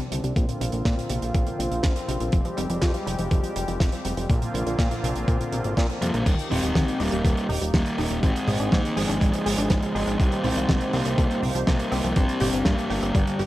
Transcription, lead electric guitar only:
6.02 6.25 G3 medium
6.02 6.25 A#3 medium
6.26 6.34 D#3 medium
6.26 6.33 G3 medium
6.51 6.97 G#3 medium
6.51 7.00 C4 loud
7.00 7.46 G3 medium
7.00 7.46 A#3 loud
7.74 8.20 G3 medium
7.74 8.20 A#3 loud
8.23 8.69 G#3 medium
8.23 8.74 C4 loud
8.73 8.96 D#3 medium
8.73 8.97 A#3 loud
8.97 9.92 F3 medium
8.97 9.94 G#3 loud
9.95 10.18 F3 medium
9.95 10.20 G#3 medium
10.20 10.43 D#3 medium
10.20 10.43 G3 medium
10.44 10.90 G#3 medium
10.44 10.93 C4 loud
10.93 11.40 G3 medium
10.93 11.39 A#3 medium
11.67 12.13 G3 medium
11.67 12.16 A#3 loud
12.16 12.63 G3 medium
12.16 12.65 C4 loud
12.65 13.12 G3 medium
12.65 13.16 A#3 loud
13.15 13.46 D3 medium
13.15 13.46 G3 medium

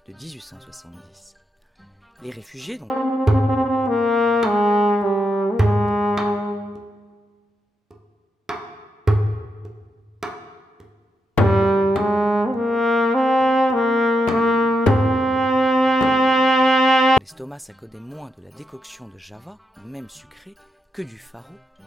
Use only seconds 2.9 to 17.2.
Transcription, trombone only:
2.96 3.01 C4 medium
3.03 3.08 C4 medium
3.10 3.16 C4 soft
3.17 3.23 C4 medium
3.26 3.31 C4 soft
3.33 3.39 C4 medium
3.39 3.45 C4 medium
3.49 3.54 C4 medium
3.56 3.61 C4 medium
3.64 3.67 C4 medium
3.64 3.89 C4 medium
3.87 4.48 A#3 medium
4.46 5.04 G#3 medium
5.02 5.54 G3 medium
5.52 5.63 A#3 medium
5.62 6.76 G#3 medium
11.39 11.99 G3 medium
11.98 12.49 G#3 medium
12.47 12.56 C4 medium
12.54 13.16 A#3 loud
13.14 13.74 C4 loud
13.73 14.30 A#3 medium
14.31 14.84 A#3 medium
14.88 17.18 C4 loud

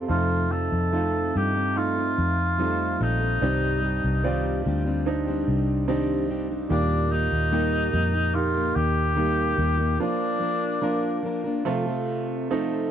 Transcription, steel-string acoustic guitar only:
0.09 0.49 F3 medium
0.09 0.50 C4 medium
0.09 0.51 D#4 medium
0.09 0.52 A4 medium
0.50 0.91 F3 medium
0.50 0.92 C4 medium
0.50 0.93 D#4 medium
0.50 0.93 A4 medium
0.92 1.32 F3 medium
0.92 1.34 C4 medium
0.92 1.35 D#4 medium
0.92 1.35 A4 medium
1.33 1.55 F3 medium
1.33 1.56 C4 medium
1.33 1.55 D#4 medium
1.33 1.53 A4 medium
1.54 1.98 C4 soft
1.54 1.97 D#4 soft
1.54 1.95 A4 soft
1.96 2.58 C4 soft
1.96 2.59 D#4 soft
1.96 2.59 A4 medium
2.58 2.98 F3 medium
2.58 2.99 C4 medium
2.58 3.00 D#4 medium
2.58 3.01 A4 medium
2.99 3.20 F3 medium
2.99 3.21 C4 medium
2.99 3.21 D#4 medium
2.99 3.19 A4 medium
3.20 3.42 C4 soft
3.20 3.42 D#4 soft
3.20 3.41 A4 soft
3.41 3.83 C3 medium
3.41 3.83 D#3 medium
3.41 3.81 G3 medium
3.41 3.83 C4 medium
3.41 3.84 G4 medium
3.82 4.24 G3 medium
3.82 4.24 C4 medium
3.82 4.25 G4 medium
4.24 4.65 C3 medium
4.24 4.65 D#3 medium
4.24 4.63 G3 medium
4.24 4.65 C4 medium
4.24 4.66 G4 medium
4.65 4.85 G3 medium
4.65 4.86 C4 medium
4.65 4.85 D4 medium
4.65 4.84 G4 medium
4.85 5.28 G3 soft
4.85 5.27 C4 soft
4.85 5.26 D4 medium
4.85 5.25 G4 medium
5.26 5.87 G3 soft
5.26 5.88 C4 medium
5.26 5.88 D4 medium
5.26 5.88 G4 medium
5.87 6.28 C3 medium
5.87 6.29 D#3 medium
5.87 6.27 G3 medium
5.87 6.28 C4 medium
5.87 6.29 D4 medium
5.87 6.30 G4 medium
6.28 6.49 G3 medium
6.28 6.49 C4 medium
6.28 6.49 D4 medium
6.28 6.48 G4 medium
6.49 6.69 G3 soft
6.49 6.70 C4 soft
6.49 6.70 D4 soft
6.49 6.70 G4 soft
6.69 7.11 D#3 medium
6.69 7.09 G3 medium
6.69 7.10 A#3 medium
6.69 7.12 G4 medium
7.10 7.51 G3 medium
7.10 7.51 A#3 medium
7.10 7.52 D#4 medium
7.10 7.52 G4 medium
7.51 7.93 D#3 medium
7.51 7.91 G3 medium
7.51 7.92 A#3 medium
7.51 7.94 D#4 medium
7.51 7.94 G4 medium
7.92 8.13 G3 medium
7.92 8.14 A#3 medium
7.92 8.14 D#4 medium
7.92 8.12 G4 medium
8.13 8.56 A#3 soft
8.13 8.55 D#4 soft
8.13 8.53 G4 medium
8.54 9.16 A#3 soft
8.54 9.17 D#4 soft
8.54 9.16 G4 medium
9.16 9.58 D#3 medium
9.16 9.56 G3 medium
9.16 9.57 A#3 medium
9.16 9.58 D#4 medium
9.16 9.59 G4 medium
9.57 9.78 G3 medium
9.57 9.79 A#3 medium
9.57 9.78 D#4 medium
9.57 9.76 G4 medium
9.78 9.98 A#3 soft
9.78 10.00 D#4 soft
9.78 9.99 G4 soft
9.99 10.38 F3 medium
9.99 10.40 A#3 medium
9.99 10.41 D4 medium
9.99 10.42 A#4 medium
10.40 10.80 F3 medium
10.40 10.81 A#3 medium
10.40 10.82 D4 medium
10.40 10.83 A#4 medium
10.82 11.22 F3 medium
10.82 11.23 A#3 medium
10.82 11.24 D4 medium
10.82 11.25 A#4 medium
11.23 11.44 F3 medium
11.23 11.45 A#3 medium
11.23 11.45 D4 medium
11.23 11.43 A#4 medium
11.44 11.66 A#3 soft
11.44 11.66 D4 medium
11.44 11.66 A#4 medium
11.65 11.87 F3 medium
11.65 11.87 C4 medium
11.65 11.87 F4 medium
11.65 11.85 A4 medium
11.86 12.51 C4 soft
11.86 12.51 F4 medium
11.86 12.51 A4 medium
12.51 12.91 F3 medium
12.51 12.91 C4 medium
12.51 12.91 F4 medium
12.51 12.91 A4 medium

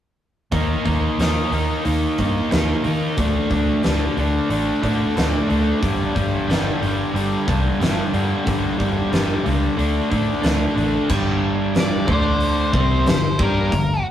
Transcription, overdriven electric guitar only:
0.53 0.84 D#3 medium
0.53 0.85 A#3 medium
0.53 0.85 D#4 loud
0.85 1.19 D#3 medium
0.85 1.19 A#3 medium
0.85 1.20 D#4 medium
1.20 1.52 D#3 medium
1.20 1.52 A#3 medium
1.20 1.52 D#4 medium
1.53 1.83 D#3 medium
1.53 1.84 A#3 medium
1.53 1.84 D#4 medium
1.84 2.17 D#3 medium
1.84 2.17 A#3 medium
1.84 2.18 D#4 medium
2.18 2.49 D#3 medium
2.18 2.49 A#3 medium
2.18 2.50 D#4 medium
2.50 2.82 D#3 medium
2.50 2.83 A#3 medium
2.50 2.83 D#4 medium
2.84 3.15 D#3 medium
2.84 3.16 A#3 medium
2.84 3.16 D#4 medium
3.17 3.49 D3 medium
3.17 3.50 A3 medium
3.17 3.51 D4 medium
3.50 3.82 D3 medium
3.50 3.83 A3 medium
3.50 3.83 D4 medium
3.83 4.17 D3 medium
3.83 4.18 A3 medium
3.83 4.18 D4 medium
4.18 4.49 D3 medium
4.18 4.50 A3 medium
4.18 4.50 D4 medium
4.50 4.81 D3 medium
4.50 4.82 A3 medium
4.50 4.82 D4 loud
4.82 5.15 D3 medium
4.82 5.16 A3 medium
4.82 5.17 D4 medium
5.16 5.47 D3 medium
5.16 5.49 A3 medium
5.16 5.49 D4 medium
5.49 5.80 D3 medium
5.49 5.82 A3 medium
5.49 8.99 D4 medium
5.82 6.14 G2 medium
5.82 6.14 D3 medium
5.82 6.14 G3 medium
6.15 6.47 G2 medium
6.15 6.47 D3 medium
6.15 6.47 G3 medium
6.48 6.80 G2 medium
6.48 6.80 D3 medium
6.48 6.81 G3 loud
6.81 7.12 G2 medium
6.81 7.13 D3 medium
6.81 7.13 G3 medium
7.13 7.46 G2 medium
7.13 7.47 D3 medium
7.13 7.47 G3 medium
7.47 7.78 G2 medium
7.47 7.79 D3 medium
7.47 7.79 G3 medium
7.79 8.12 G2 medium
7.79 8.12 D3 medium
7.79 8.13 G3 medium
8.13 8.44 G2 medium
8.13 8.44 D3 medium
8.13 8.45 G3 medium
8.45 8.77 G2 medium
8.45 8.77 D3 medium
8.45 8.77 G3 medium
8.78 9.10 G2 medium
8.78 9.10 D3 medium
8.78 9.10 G3 medium
9.11 9.42 G2 medium
9.11 9.43 D3 medium
9.11 9.43 G3 medium
9.43 9.76 G2 medium
9.43 9.76 D3 medium
9.43 9.76 G3 medium
9.77 10.09 D3 medium
9.77 10.09 A3 medium
9.77 10.09 D4 medium
10.10 10.41 D3 medium
10.10 10.42 A3 medium
10.10 10.42 D4 medium
10.42 10.74 D3 medium
10.42 10.75 A3 medium
10.42 10.75 D4 medium
10.76 11.07 D3 medium
10.76 11.08 A3 medium
10.76 11.08 D4 medium
11.10 12.08 G2 medium
11.10 12.06 D3 medium
11.10 12.07 G3 medium
12.07 12.72 D3 medium
12.07 12.73 A3 medium
12.07 12.73 D4 medium
12.72 13.05 C3 medium
12.72 13.06 G3 medium
12.72 13.06 C4 medium
13.07 13.34 G2 medium
13.07 13.34 D3 medium
13.40 13.72 G3 medium
13.40 13.72 D4 medium
13.40 13.72 G4 medium
13.72 13.99 G2 medium
13.72 13.99 D3 medium

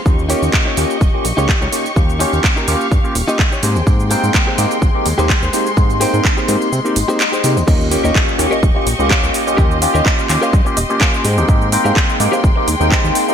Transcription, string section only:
0.06 3.59 G4 medium
0.06 1.95 D#5 medium
0.06 3.59 C#6 medium
1.96 3.61 F5 medium
3.63 7.64 G#3 medium
3.63 5.52 G5 medium
3.63 7.64 C6 medium
7.68 11.21 G4 medium
7.68 11.21 D#5 medium
7.68 9.56 C#6 medium
9.58 13.34 C6 medium
11.25 13.34 G#3 medium
11.25 13.34 G5 medium

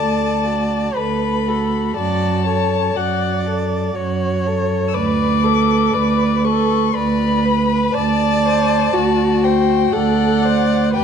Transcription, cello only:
0.00 0.86 D2 soft
0.96 1.85 D2 soft
1.97 2.84 F#2 medium
2.96 3.84 F#2 soft
3.96 4.83 F#2 medium
4.96 5.84 D2 medium
5.95 6.83 D2 medium
6.95 7.83 D2 medium
7.95 8.82 D2 medium
8.94 9.81 D2 medium
9.93 10.82 D2 medium
10.96 11.04 E2 medium

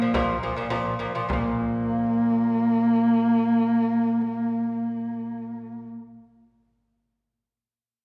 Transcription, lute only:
0.02 0.12 A#2 medium
0.02 0.12 F3 loud
0.14 0.36 A#2 loud
0.14 0.36 F3 loud
0.43 0.54 A#2 medium
0.43 0.54 F3 medium
0.56 0.68 A#2 medium
0.56 0.68 F3 medium
0.70 0.94 A#2 loud
0.70 0.94 F3 loud
0.99 1.11 A#2 medium
0.99 1.12 F3 loud
1.15 1.27 A#2 medium
1.15 1.27 F3 loud
1.29 5.85 A#2 medium
1.33 5.89 F3 medium

